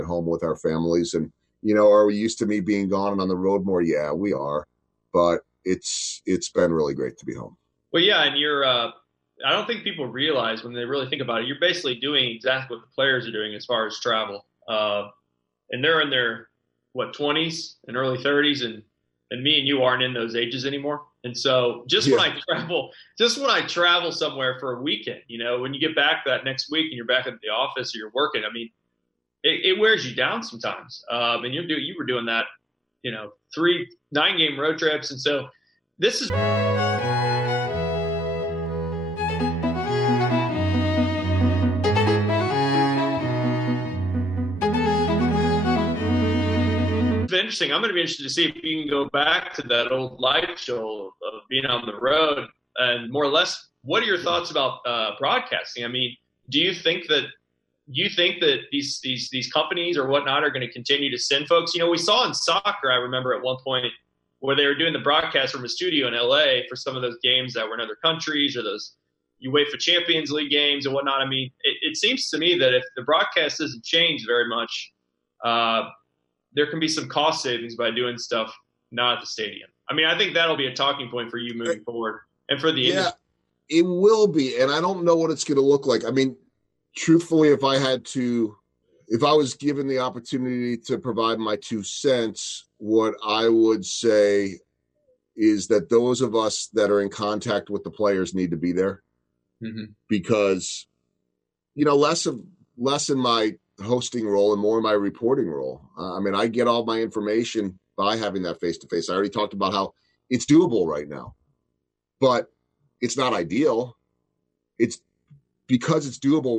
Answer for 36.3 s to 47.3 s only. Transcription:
<<
  \new Staff \with { instrumentName = "Violin" } { \time 6/8 \key e \major \tempo 4. = 88 e''4 fis''8 gis''4 fis''8 | e''4. r4. | gis''16 a''16 gis''8 e''16 fis''16 gis''8. fis''16 e''8 | dis''2~ dis''8 r8 |
gis''16 a''16 gis''8 e''16 fis''16 gis''4 e''8 | dis''4. r4. | gis''16 a''16 gis''8 e''16 fis''16 gis''8. fis''16 e''8 | dis''2~ dis''8 r8 | }
  \new Staff \with { instrumentName = "Violin" } { \time 6/8 \key e \major gis'8 b'8 gis'8 b'8 a'8 b'8 | b'8 gis'8 b'8 gis'8 b'8 gis'8 | gis'16 a'16 gis'8 e'16 fis'16 gis'8. fis'16 e'8 | dis'2~ dis'8 r8 |
gis'16 a'16 gis'8 e'16 fis'16 gis'4 e'8 | dis'4. r4. | gis'16 a'16 gis'8 e'16 fis'16 gis'8. fis'16 e'8 | dis'2~ dis'8 r8 | }
  \new Staff \with { instrumentName = "Viola" } { \time 6/8 \key e \major cis''4. b'4. | gis'2~ gis'16 r8. | r8 b8 b8 r8 b8 b8 | r8 b8 b8 r8 b8 b8 |
r8 e'8 e'8 r8 e'8 e'8 | r8 b8 b8 r8 b8 b8 | gis16 b16 gis16 b16 gis16 b16 gis16 b16 gis16 b16 gis16 b16 | a16 b16 a16 b16 a16 b16 a16 b16 a16 b16 a16 b16 | }
  \new Staff \with { instrumentName = "Cello" } { \clef bass \time 6/8 \key e \major gis,4. b,4. | e,4. e,4. | e,4. b,4. | fis,4. fis,4. |
gis,4. cis4. | b,4. fis,4. | e,2. | fis,2. | }
>>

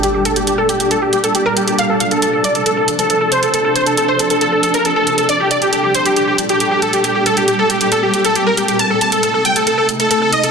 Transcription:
<<
  \new Staff \with { instrumentName = "Supersaw synth" } { \time 4/4 \key g \minor \tempo 4 = 137 g'16 g'16 a'16 g'16 g'16 a'16 g'16 g'16 a'16 g'16 g'16 a'16 g'16 bes'16 g'16 g'16 | f''16 a'16 f''16 a'16 a'16 a'16 d''16 a'16 a'16 a'16 r16 a'16 a'16 a'16 c''16 a'16 | a'16 a'16 c''16 a'16 a'16 c''16 a'16 a'16 a'16 a'16 a'16 bes'16 a'16 a'16 a'16 a'16 | d''16 g'16 d''16 g'16 g'16 g'16 c''16 g'16 g'16 g'16 r16 g'16 g'16 g'16 a'16 g'16 |
g'16 g'16 a'16 g'16 g'16 a'16 g'16 g'16 a'16 g'16 g'16 a'16 g'16 bes'16 g'16 g'16 | a''16 a'16 a''16 a'16 a'16 a'16 g''16 a'16 a'16 a'16 r16 a'16 a'16 a'16 ees''16 a'16 | }
  \new Staff \with { instrumentName = "Synth pluck" } { \time 4/4 \key g \minor g'16 g'16 a'16 g'16 g'16 a'16 g'16 g'16 a'16 g'16 g'16 a'16 g'16 bes'16 g'16 g'16 | f''16 a'16 f''16 a'16 a'16 a'16 d''16 a'16 a'16 a'16 r16 a'16 a'16 a'16 c''16 a'16 | a'16 a'16 c''16 a'16 a'16 c''16 a'16 a'16 a'16 a'16 a'16 bes'16 a'16 a'16 a'16 a'16 | d''16 g'16 d''16 g'16 g'16 g'16 c''16 g'16 g'16 g'16 r16 g'16 g'16 g'16 a'16 g'16 |
g'16 g'16 a'16 g'16 g'16 a'16 g'16 g'16 a'16 g'16 g'16 a'16 g'16 bes'16 g'16 g'16 | a''16 a'16 a''16 a'16 a'16 a'16 g''16 a'16 a'16 a'16 r16 a'16 a'16 a'16 ees''16 a'16 | }
  \new DrumStaff \with { instrumentName = "Drums" } \drummode { \time 4/4 hh8 hh16 hh16 hh8 hh16 hh16 hh8 hh16 hh16 hh8 hh16 hh16 | hh8 hh16 hh16 hh8 hh16 hh16 hh8 hh16 hh16 hh8 hh16 hh16 | hh8 hh16 hh16 hh8 hh16 hh16 hh8 hh16 hh16 hh8 hh16 hh16 | hh8 hh16 hh16 hh8 hh16 hh16 hh8 hh16 hh16 hh8 hh16 hh16 |
hh8 hh16 hh16 hh8 hh16 hh16 hh8 hh16 hh16 hh8 hh16 hh16 | hh8 hh16 hh16 hh8 hh16 hh16 hh8 hh16 hh16 hh8 hh16 hh16 | }
>>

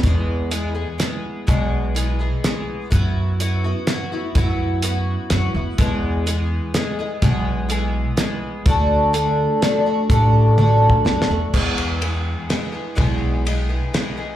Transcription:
<<
  \new Staff \with { instrumentName = "Twelve-string acoustic guitar" } { \time 3/4 \key e \mixolydian \tempo 4 = 125 <e, b, e gis b gis'>4 <e gis b gis'>8 <e gis b gis'>8 <e gis b gis'>4 | <e, b, e gis b gis'>4 <e gis b gis'>8 <e gis b gis'>8 <e gis b gis'>4 | <fis b e' fis'>4 <fis b e' fis'>8 <b e' fis'>8 <fis b e' fis'>8 <b e' fis'>8 | <fis b e' fis'>4 <fis b e' fis'>4 <fis b e' fis'>8 <b e' fis'>8 |
<e, b, e gis b gis'>4 <e gis b gis'>4 <e gis b gis'>8 <e gis b gis'>8 | <e, b, e gis b gis'>4 <e gis b gis'>4 <e gis b gis'>4 | <d a d' fis'>4 <d a d' fis'>4 <d a d' fis'>8 <a d' fis'>8 | <d a d' fis'>4 <d a d' fis'>4 <d a d' fis'>8 <a d' fis'>8 |
<e, b, e gis b gis'>4 <e gis b gis'>4 <e gis b gis'>8 <e gis b gis'>8 | <e, b, e gis b gis'>4 <e gis b gis'>8 <e gis b gis'>8 <e gis b gis'>8 <e gis b gis'>8 | }
  \new Staff \with { instrumentName = "Upright bass" } { \clef bass \time 3/4 \key e \mixolydian e,2 r4 | b,,2 r4 | fis,2 r4 | fis,2 fis,8 e,8 |
e,2 r4 | b,,2 r4 | d,2 r4 | a,,2 fis,8 e,8 |
e,2 r4 | b,,2 r4 | }
  \new DrumStaff \with { instrumentName = "Drums" } \drummode { \time 3/4 <hh bd>4 hh4 <hh sn>4 | <hh bd>4 hh4 <hh sn>4 | <hh bd>4 hh4 <hh sn>4 | <hh bd>4 hh4 <hh sn>4 |
<hh bd>4 hh4 <hh sn>4 | <hh bd>4 hh4 <hh sn>4 | <hh bd>4 hh4 <hh sn>4 | <hh bd>4 \tuplet 3/2 { tommh8 r8 bd8 sn8 sn8 r8 } |
<cymc bd>8 cymr8 cymr4 <cymr sn>4 | <bd cymr>4 cymr4 <cymr sn>4 | }
>>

